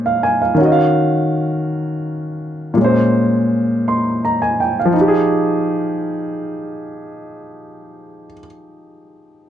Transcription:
grand piano
Already playing: A#2 G#3 C#4 C5
0.06 F5
0.23 G#5
0.42 F5
0.55 D#3 C#4
0.61 F#4 D#5
0.72 F5
2.74 A#2 G#3
2.81 C#4 C5
3.88 C6
4.25 A#5
4.42 G#5
4.60 G5
4.80 F5
4.85 F3
4.93 D#4
5.01 G4
5.08 G#4

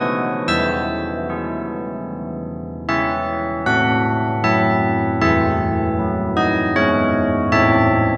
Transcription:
church bells
Already playing: B3 F#4 A4 D#5 D#6
0.48 E3 E5 E6
1.29 E4 G#4
2.88 C#4 G#4 E5
3.66 A3 F#5
4.44 F#3 E5
5.22 E3 G#4 E5
5.99 F#3
6.37 D#5
6.76 G#3 C#5
7.52 A3 A4 E5

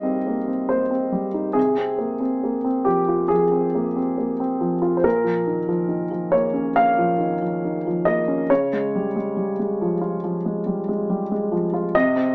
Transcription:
upright piano
Already playing: C3 G3 A#3 C4 D#4 D#5 F5
0.03 C4
0.27 A#3
0.48 C4
0.69 A#3 C5
0.91 C4
1.12 G3
1.34 D#4
1.53 C3 G#4
1.77 C4
1.98 A#3
2.20 C4
2.43 A#3
2.64 C4
2.85 F3 G4
3.08 F4
3.28 F3 G#4
3.52 C4
3.75 A#3
3.96 C4
4.18 A#3
4.40 C4
4.61 F3
4.82 F4
4.97 C5
5.04 A#2 A#4
5.24 F3
5.47 D#3
5.68 F3
5.88 D#3
6.11 F3
6.32 A#3 C#5
6.53 C#4
6.76 A#3 F5
6.98 F3
7.19 D#3
7.42 F3
7.64 D#3
7.87 F3
8.05 A#3 D#5
8.28 C#4
8.50 C#3 C#5
8.73 G#3
8.95 G3
9.16 G#3
9.37 G3
9.59 G#3
9.81 F3
10.01 F4
10.24 F3
10.46 G#3
10.66 G3
10.89 G#3
11.10 G3
11.31 G#3
11.52 F3
11.74 F4
11.95 C3 D#5
12.16 C4

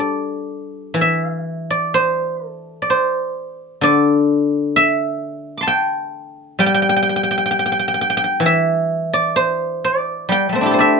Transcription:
guzheng
Already playing: G3 D4 G4 A4 G5
0.00 D5
0.94 E3
1.01 E5
1.70 D5
1.94 C5
2.50 A4
2.82 D5
2.90 C5
3.81 D3 D5
4.76 E5
5.58 C6 D6
5.62 A5
5.67 G5
6.59 G3 G5
6.66 G5
6.74 G5
6.82 G5
6.89 G5
6.96 G5
7.03 G5
7.09 G5
7.16 G5
7.23 G5
7.31 G5
7.38 G5
7.46 G5
7.51 G5
7.59 G5
7.66 G5
7.72 G5
7.79 G5
7.88 G5
7.94 G5
8.01 G5
8.10 G5
8.17 G5
8.24 G5
8.40 E3
8.46 E5
9.13 D5
9.36 C5
9.84 D5
10.29 G3 G5
10.49 G3 A3
10.55 C4
10.61 D4 E4
10.66 G4
10.71 A4 C5
10.79 D5 E5

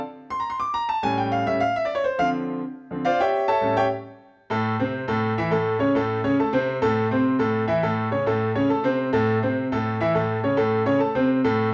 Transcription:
grand piano
0.30 C6
0.40 A#5
0.50 C6
0.60 D6
0.74 A#5
0.89 A5
1.03 A2 G3 C#4 G#5
1.18 G5
1.32 F5
1.46 A2 G3 C#4 E5
1.60 F5
1.76 E5
1.85 D5
1.95 C#5
2.04 C5
2.18 D3 F3 C4 F5
2.91 D3 F3 C4
3.05 F4 C5 D5 F5
3.20 G4 C#5 E5 G5
3.48 A4 C#5 E5 A5
3.61 A2 G3 C#4
3.77 G4 C#5 E5 G5
4.50 A2 A3 A4
4.79 C3 C4 C5
5.08 A2 A3 A4
5.38 E3 E4 E5
5.51 A2 A3 A4
5.79 C#3 C#4 C#5
5.95 A2 A3 A4
6.24 C#3 C#4 C#5
6.39 A3 A4 A5
6.53 C3 C4 C5
6.82 A2 A3 A4
7.11 C3 C4 C5
7.39 A2 A3 A4
7.68 E3 E4 E5
7.83 A2 A3 A4
8.11 C#3 C#4 C#5
8.26 A2 A3 A4
8.55 C#3 C#4 C#5
8.69 A3 A4 A5
8.83 C3 C4 C5
9.13 A2 A3 A4
9.42 C3 C4 C5
9.72 A2 A3 A4
10.00 E3 E4 E5
10.14 A2 A3 A4
10.43 C#3 C#4 C#5
10.57 A2 A3 A4
10.86 C#3 C#4 C#5
10.99 A3 A4 A5
11.15 C3 C4 C5
11.44 A2 A3 A4

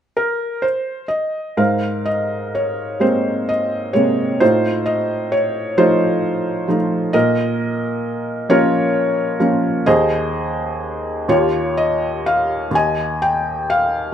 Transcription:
felt piano
0.17 A#4
0.62 C5
1.08 D#5
1.57 G#2 A#4 C5 F5
2.06 D#5
2.55 C#5
3.00 G#3 A#3 C4 C5
3.49 D#5
3.93 C3 G#3 A#3 C#5
4.40 A2 D#4 F4 C5
4.86 D#5
5.32 C#5
5.77 F3 A3 D#4 F4 C5
6.68 F3 A3 D#4
7.13 A#2 A#4 D#5
8.49 F3 A#3 C#4 F4 A#4 C#5
9.40 F3 A#3 C#4
9.86 D#2 G#4 C5 D#5
11.28 D#2 F4 G4 C#5
11.77 D#5
12.26 F5
12.71 D#2
12.75 D#5 G#5
13.22 G5
13.70 F5

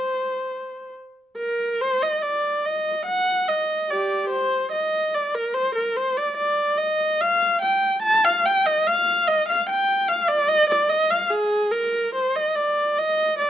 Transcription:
viola
Already playing: C5
1.38 A#4
1.81 C5
2.02 D#5
2.22 D5
2.65 D#5
3.06 F#5
3.48 D#5
3.90 G4 D5
4.30 C5
4.72 D#5
5.15 D5
5.35 A#4
5.54 C5
5.75 A#4
5.96 C5
6.17 D5
6.37 D5
6.78 D#5
7.20 F5
7.62 G5
8.03 A5
8.25 F5
8.45 G5
8.66 D#5
8.87 F5
9.27 D#5
9.49 F5
9.69 G5
10.09 F5
10.28 D5
10.48 D#5
10.70 D5
10.89 D#5
11.10 F5
11.30 G#4
11.72 A#4
12.15 C5
12.36 D#5
12.56 D5
12.98 D#5
13.39 D5

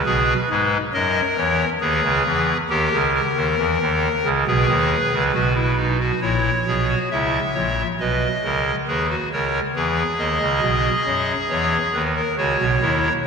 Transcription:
pipe organ
Already playing: B4
0.06 B1 B2 G#4
0.50 G#2 G#3 B4
0.93 F#2 F#3 A#4 D#5
1.37 E2 E3 C#5
1.81 D#2 D#3 G#4 B4
2.03 C#2 C#3
2.25 E2 E3
2.69 D#2 D#3 G4 A#4
2.93 C#2 C#3
3.14 A#4
3.36 D#2 D#3
3.58 E2 E3
3.81 D#2 D#3
4.24 C#2 C#3
4.47 B1 B2 G#4 B4
4.68 D#2 D#3
5.12 C#2 C#3
5.34 B1 B2 F#4
5.55 E4
5.77 D#4
6.00 F#4
6.22 A#1 A#2 E4 C#5
6.67 B1 B2 G#4
6.89 F#4
7.11 C#2 C#3 E4 E5
7.55 A#1 A#2 C#5
8.00 B1 B2 B4 D#5
8.44 C#2 C#3 A#4
8.87 D#2 D#3 G#4 B4
9.10 F#4
9.32 C#2 C#3 A#4 C#5
9.76 E2 E3 G#4 B4
10.19 D#2 D#3 D#5
10.41 C#2 C#3
10.61 B1 B2
11.07 F#2 F#3
11.50 E2 E3 C#5
11.94 D#2 D#3 B4
12.16 A#4
12.37 C#2 C#3 F#4 C#5
12.59 B1 B2
12.81 D#2 D#3 E4

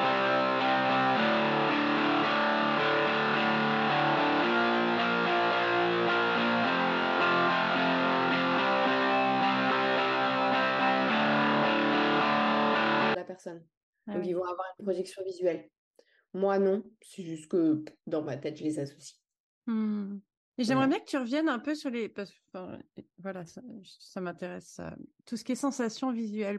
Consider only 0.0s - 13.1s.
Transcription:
overdriven electric guitar
0.03 C3 G3 C4
0.60 C3 G3 C4
0.89 C3 G3 C4
1.16 D2 A2 D3
1.68 D2 A2 D3
1.96 D2 A2 D3
2.22 D2 A2 D3
2.77 D2 A2 D3
3.06 D2 A2 D3
3.34 D2 A2 D3
3.89 D2 A2 D3
4.16 D2 A2 D3
4.43 A#2 F3 A#3
4.97 A#2 F3 A#3
5.25 A#2 F3 A#3
5.51 A#2 F3 A#3
6.08 A#2 F3 A#3
6.36 A#2 F3 A#3
6.64 F2 C3 F3
7.19 F2 C3 F3
7.48 F2 C3 F3
7.75 F2 C3 F3
8.31 F2 C3 F3
8.58 C3 G3 C4
8.86 C3 G3 C4
9.42 C3 G3 C4
9.70 C3 G3 C4
9.97 C3 G3 C4
10.52 C3 G3 C4
10.79 C3 G3 C4
11.08 D2 A2 D3
11.63 D2 A2 D3
11.92 D2 A2 D3
12.19 D2 A2 D3
12.74 D2 A2 D3
13.00 D2 A2 D3

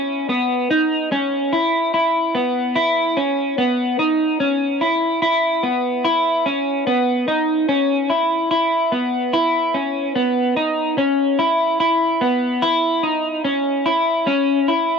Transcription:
clean electric guitar
Already playing: C#4
0.29 B3
0.71 D#4
1.12 C#4
1.53 E4
1.94 E4
2.35 B3
2.76 E4
3.17 C#4
3.58 B3
3.99 D#4
4.40 C#4
4.81 E4
5.22 E4
5.63 B3
6.05 E4
6.46 C#4
6.87 B3
7.28 D#4
7.69 C#4
8.10 E4
8.51 E4
8.92 B3
9.33 E4
9.74 C#4
10.15 B3
10.56 D#4
10.98 C#4
11.39 E4
11.80 E4
12.21 B3
12.62 E4
13.03 D#4
13.45 C#4
13.86 E4
14.27 C#4
14.68 E4

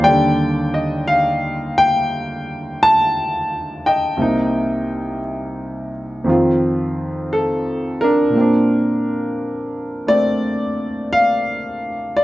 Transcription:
grand piano
Already playing: D#2
0.01 D#3 G3 D5 G5
0.08 D3
0.74 D#5
1.08 F5
1.78 G5
2.83 A5
3.86 D#5 G5
4.17 C2 C3 A#3
4.21 D#4
6.24 F2 D#3 C4
6.29 F4
7.33 A4
8.01 D4 A#4
8.30 A#2 A#3
8.37 C4 D4
10.07 A3 C4 D5
11.13 F5
12.17 D5

